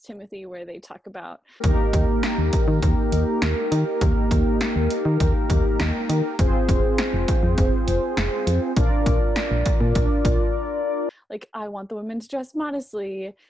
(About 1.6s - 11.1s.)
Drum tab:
HH |xxxxxxxx|xxxxxxxx|xxxxxxxx|xxxxxx--|
SD |--o---o-|--o---o-|--o---o-|--o-----|
BD |oo-oo---|oo--oo--|oo-oo---|oo-ooo--|